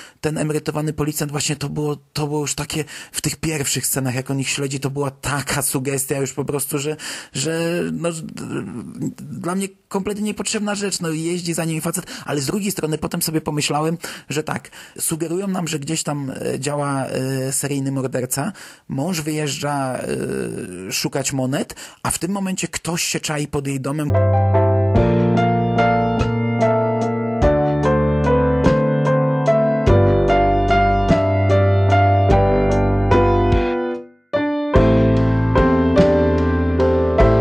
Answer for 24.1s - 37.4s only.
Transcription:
24.10 24.92 G2 medium
24.10 24.91 G3 medium
24.10 24.53 E4 soft
24.10 24.54 G4 soft
24.10 24.15 C5 soft
24.10 24.14 E5 medium
24.10 24.33 E5 medium
24.15 24.52 C5 medium
24.33 24.53 G5 medium
24.53 24.94 E4 soft
24.53 24.94 G4 soft
24.53 24.94 C5 soft
24.53 24.97 E5 medium
24.53 24.92 A5 soft
24.94 26.15 A#1 medium
24.94 25.33 A#3 medium
24.94 26.15 F4 soft
24.94 25.77 A4 soft
24.94 25.34 D5 medium
24.94 kick medium
24.94 crash medium
25.35 25.75 A#3 soft
25.35 25.77 F5 medium
25.35 closed hi-hat soft
25.76 26.16 A#3 soft
25.76 26.60 A4 medium
25.76 26.97 D5 medium
25.76 26.56 F5 medium
25.76 closed hi-hat soft
26.17 27.38 A#2 medium
26.17 26.57 A#3 soft
26.17 cross-stick medium
26.17 closed hi-hat medium
26.59 27.00 A#3 soft
26.59 27.38 A4 medium
26.59 27.45 E5 medium
26.59 closed hi-hat soft
27.01 27.41 A#3 soft
27.01 closed hi-hat medium
27.42 28.61 D2 medium
27.42 29.83 D3 medium
27.42 28.61 F#4 medium
27.42 28.61 A4 soft
27.42 27.85 D5 medium
27.42 kick medium
27.42 closed hi-hat medium
27.83 28.62 A3 medium
27.83 28.26 C5 medium
27.83 closed hi-hat soft
28.24 29.04 C4 soft
28.24 28.67 B4 medium
28.24 closed hi-hat soft
28.64 29.83 D3 medium
28.64 29.46 A3 soft
28.64 29.05 C5 medium
28.64 snare medium
28.64 closed hi-hat medium
29.05 29.84 C4 soft
29.05 29.48 C5 medium
29.05 closed hi-hat soft
29.46 29.86 A3 soft
29.46 29.85 E5 medium
29.46 closed hi-hat soft
29.86 31.05 G1 loud
29.86 30.67 G3 medium
29.86 31.06 F4 medium
29.86 31.06 B4 medium
29.86 30.30 D5 medium
29.86 kick medium
29.86 closed hi-hat medium
30.28 31.07 D4 medium
30.28 30.66 F5 medium
30.28 closed hi-hat soft
30.68 31.48 G3 soft
30.68 31.11 F5 medium
30.68 closed hi-hat soft
31.08 32.26 G2 medium
31.08 31.87 D4 medium
31.08 31.51 E5 medium
31.08 snare medium
31.08 closed hi-hat medium
31.49 32.27 G3 soft
31.49 31.92 D5 medium
31.49 closed hi-hat soft
31.88 32.68 D4 medium
31.88 32.32 F5 medium
31.88 closed hi-hat soft
32.29 33.49 G1 loud
32.29 33.09 G3 medium
32.29 33.10 B4 medium
32.29 33.91 D5 medium
32.29 33.90 G5 medium
32.29 kick medium
32.29 closed hi-hat medium
32.70 33.49 D4 medium
32.70 closed hi-hat soft
33.11 33.51 G3 medium
33.11 33.91 B3 medium
33.11 33.90 F4 medium
33.11 33.89 B4 loud
33.11 kick medium
33.11 closed hi-hat soft
33.52 kick medium
33.52 crash medium
34.33 34.74 D4 medium
34.33 34.76 D5 medium
34.74 35.53 A1 medium
34.74 37.15 A3 medium
34.74 35.53 C4 medium
34.74 35.53 E4 medium
34.74 35.53 G4 medium
34.74 35.54 C5 medium
34.74 kick medium
34.74 crash medium
35.16 ride soft
35.55 35.96 E2 medium
35.55 35.96 C4 medium
35.55 35.96 G4 soft
35.55 36.36 A4 soft
35.55 35.98 C5 medium
35.55 kick medium
35.55 ride medium
35.96 37.15 E2 medium
35.96 37.15 D4 medium
35.96 36.77 G4 medium
35.96 37.15 D5 medium
35.96 snare medium
35.96 ride medium
36.38 ride soft
36.78 37.19 G4 soft
36.78 37.41 A4 soft
36.78 37.19 C5 medium
36.78 ride medium
37.18 37.41 A1 medium
37.18 37.41 A3 medium
37.18 37.41 E4 medium
37.18 37.41 G4 medium
37.18 37.41 C5 medium
37.18 37.41 E5 medium
37.18 kick medium
37.18 ride medium

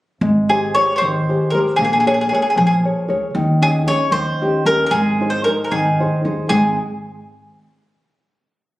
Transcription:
0.21 0.73 G#1 medium
0.21 0.74 G#3 medium
0.49 0.75 G4 soft
0.49 0.74 G#4 medium
0.49 0.75 G#4 soft
0.49 0.76 C5 soft
0.75 1.19 G4 soft
0.75 1.19 G#4 soft
0.75 1.19 C5 soft
0.75 0.93 C#5 medium
0.96 1.49 C5 medium
0.96 1.02 C#5 medium
1.02 1.36 G#1 medium
1.02 1.53 D#3 medium
1.29 1.53 G4 soft
1.29 1.54 G#4 soft
1.29 1.54 C5 soft
1.50 1.71 D#2 medium
1.50 1.74 G4 soft
1.50 1.58 A#4 medium
1.55 1.75 G#4 soft
1.55 1.75 C5 soft
1.76 2.30 A#1 medium
1.76 1.83 G#4 medium
1.81 2.31 A#3 medium
1.81 1.92 G#4 soft
1.93 1.99 G#4 soft
2.00 2.06 G#4 soft
2.06 2.31 G#4 soft
2.06 2.13 G#4 medium
2.06 2.31 A#4 soft
2.06 2.32 C#5 soft
2.14 2.20 G#4 soft
2.21 2.28 G#4 soft
2.29 2.33 G#4 soft
2.29 2.74 G#4 soft
2.29 2.74 A#4 soft
2.29 2.74 C#5 soft
2.35 2.41 G#4 soft
2.42 2.49 G#4 soft
2.50 2.56 G#4 soft
2.56 2.91 A#1 medium
2.56 3.07 F3 medium
2.56 2.65 G#4 medium
2.67 2.74 G#4 medium
2.84 3.07 G#4 soft
2.84 3.07 A#4 soft
2.84 3.08 C#5 medium
3.08 3.26 D2 medium
3.08 3.29 G#4 soft
3.08 3.29 A#4 soft
3.08 3.30 C#5 soft
3.35 3.86 D#2 loud
3.35 3.86 D#3 medium
3.62 3.85 C#4 soft
3.62 3.86 D#4 soft
3.62 3.86 G#4 soft
3.62 3.69 G#4 medium
3.87 4.08 C#4 soft
3.87 4.08 D#4 soft
3.87 4.08 G#4 medium
3.87 4.12 C#5 medium
4.11 4.47 D#2 medium
4.11 4.65 D#3 soft
4.11 4.66 C5 medium
4.41 4.65 C#4 soft
4.41 4.66 D#4 soft
4.41 4.66 G4 soft
4.65 4.83 D#2 medium
4.65 4.87 C#4 soft
4.65 4.88 D#4 soft
4.65 4.88 G4 soft
4.65 4.84 A#4 medium
4.86 4.93 A#4 medium
4.91 5.43 G#1 medium
4.91 5.45 G#3 medium
4.91 5.29 G#4 medium
5.20 5.45 D#4 soft
5.20 5.45 G#4 soft
5.20 5.45 C5 soft
5.30 5.43 C5 medium
5.44 5.89 D#4 soft
5.44 5.89 G#4 soft
5.44 5.50 A#4 medium
5.44 5.89 C5 soft
5.64 5.71 A#4 soft
5.71 6.06 G#1 medium
5.71 6.23 D#3 soft
5.71 6.47 G#4 medium
6.00 6.23 D#4 soft
6.00 6.24 G#4 soft
6.00 6.24 C5 soft
6.25 6.41 D#2 medium
6.25 6.45 D#4 soft
6.25 6.46 G#4 soft
6.25 6.46 C5 soft
6.49 6.76 G#1 medium
6.49 6.75 G#2 soft
6.49 6.76 D#3 soft
6.49 6.76 G#3 soft
6.49 6.76 C4 soft
6.49 6.76 D#4 soft
6.49 6.75 G#4 medium

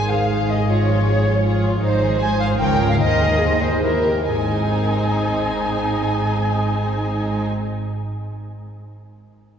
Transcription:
0.00 1.78 G#1 soft
0.00 0.67 G#2 soft
0.00 1.78 G#2 soft
0.00 0.70 D#3 soft
0.00 1.05 G#3 soft
0.00 0.11 D#4 soft
0.00 0.64 G#4 soft
0.00 0.11 C5 soft
0.00 0.11 G#5 medium
0.09 0.49 D#4 soft
0.09 0.30 G#4 soft
0.09 0.51 F5 medium
0.09 0.49 F5 soft
0.30 1.42 G#4 soft
0.30 0.48 C5 soft
0.49 0.70 D#4 soft
0.49 0.66 G#4 soft
0.49 0.67 D#5 soft
0.49 0.69 D#5 soft
0.67 1.80 G#2 soft
0.67 1.05 F4 soft
0.67 0.85 G#4 soft
0.67 1.61 C#5 medium
0.67 1.64 C#5 soft
0.88 1.84 F3 soft
0.88 1.07 F4 soft
1.06 2.19 G#3 soft
1.06 1.44 G#4 soft
1.06 1.26 G#4 soft
1.26 1.61 F4 soft
1.26 1.45 F4 soft
1.44 1.81 F4 soft
1.44 2.61 G#4 soft
1.44 1.62 G#4 soft
1.63 1.83 F4 soft
1.63 1.82 F4 soft
1.81 2.57 G#1 medium
1.81 2.57 G#2 medium
1.81 2.60 G#2 soft
1.81 2.19 D#4 soft
1.81 2.18 C5 medium
1.81 2.00 C5 soft
2.01 2.61 D#3 soft
2.01 2.20 G#4 soft
2.20 2.61 G#3 soft
2.20 2.59 C5 medium
2.20 2.40 C5 soft
2.20 2.40 G#5 medium
2.20 2.39 G#5 medium
2.39 2.60 D#4 soft
2.39 2.59 G#4 soft
2.39 2.45 F5 medium
2.39 2.49 F5 medium
2.58 2.99 C#2 medium
2.58 3.00 C#3 medium
2.58 2.97 A#4 medium
2.58 2.78 C#5 soft
2.58 2.65 G5 medium
2.58 2.89 G5 medium
2.78 3.00 F4 soft
2.78 2.99 A#4 soft
2.78 3.01 A#4 soft
2.88 2.93 F5 medium
2.88 2.95 F5 medium
2.98 4.05 D#2 medium
2.98 4.06 D#2 medium
2.98 3.81 D#3 medium
2.98 3.39 A#4 medium
2.98 3.19 C5 medium
2.98 3.63 D#5 medium
2.98 3.61 D#5 medium
3.19 3.85 G#3 soft
3.19 3.40 G#4 soft
3.40 4.39 D#4 soft
3.40 3.83 G#4 medium
3.40 3.61 C5 soft
3.59 3.82 G#4 soft
3.59 3.85 C5 soft
3.59 3.84 C5 medium
3.59 3.70 C5 medium
3.82 4.29 D#3 soft
3.82 4.03 E4 soft
3.82 4.05 G4 medium
3.82 4.27 A#4 medium
3.82 4.25 A#4 medium
4.04 4.29 E4 soft
4.04 4.28 G4 soft
4.25 7.46 G#1 soft
4.25 8.17 G#2 soft
4.25 7.46 G#2 soft
4.25 7.45 C4 soft
4.25 7.45 D#4 soft
4.25 7.43 G#4 medium
4.25 7.46 G#5 soft
4.34 7.78 G#3 soft
4.41 7.59 D#4 soft
4.48 7.66 C5 soft
4.55 7.73 D#5 soft

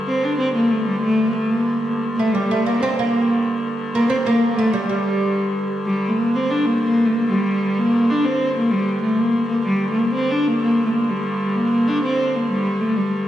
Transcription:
0.00 2.03 G2 medium
0.00 2.03 D3 medium
0.07 0.25 C4 medium
0.24 0.37 D4 medium
0.38 0.54 C4 medium
0.54 0.72 A#3 medium
0.70 0.86 A3 medium
0.87 1.02 G3 medium
1.02 1.29 A3 medium
1.27 1.30 A#3 medium
1.27 1.33 A#3 medium
1.32 1.35 A3 medium
1.32 1.51 A3 medium
1.50 1.89 A#3 medium
2.03 5.86 G2 medium
2.03 5.86 D3 medium
2.16 2.34 A3 medium
2.16 2.36 A3 medium
2.33 2.50 G3 medium
2.48 2.65 A3 medium
2.48 2.66 A3 medium
2.63 2.81 A#3 medium
2.63 2.82 A#3 medium
2.80 2.96 C4 medium
2.80 2.99 C4 medium
2.97 3.58 A#3 medium
2.97 3.59 A#3 medium
3.94 4.08 A#3 medium
3.94 4.09 A#3 medium
4.09 4.16 C4 medium
4.09 4.26 C4 medium
4.25 4.55 A#3 medium
4.25 4.58 A#3 medium
4.56 4.73 A3 medium
4.56 4.75 A3 medium
4.72 4.86 G3 medium
4.72 4.88 G3 medium
4.87 5.64 G3 medium
4.87 5.65 G3 medium
5.85 9.66 G2 medium
5.85 9.66 D3 medium
5.85 6.10 G3 medium
6.09 6.19 A3 medium
6.17 6.36 A#3 medium
6.35 6.51 C4 medium
6.50 6.67 D4 medium
6.65 6.80 A#3 medium
6.81 7.07 A#3 medium
7.05 7.15 A3 medium
7.13 7.29 A#3 medium
7.29 7.79 G3 medium
7.78 8.11 A#3 medium
8.09 8.26 D4 medium
8.25 8.56 C4 medium
8.57 8.72 A#3 medium
8.71 9.02 G3 medium
9.02 9.19 A3 medium
9.18 9.48 A#3 medium
9.48 9.64 A#3 medium
9.66 13.28 G2 medium
9.66 13.28 D3 medium
9.66 9.88 G3 medium
9.91 9.99 A3 medium
9.98 10.13 A#3 medium
10.13 10.32 C4 medium
10.30 10.49 D4 medium
10.47 10.62 A#3 medium
10.62 10.84 A#3 medium
10.85 10.92 A3 medium
10.93 11.10 A#3 medium
11.09 11.57 G3 medium
11.55 11.89 A#3 medium
11.87 12.03 D4 medium
12.03 12.37 C4 medium
12.35 12.50 A#3 medium
12.51 12.82 G3 medium
12.80 12.98 A3 medium
12.97 13.28 G3 medium

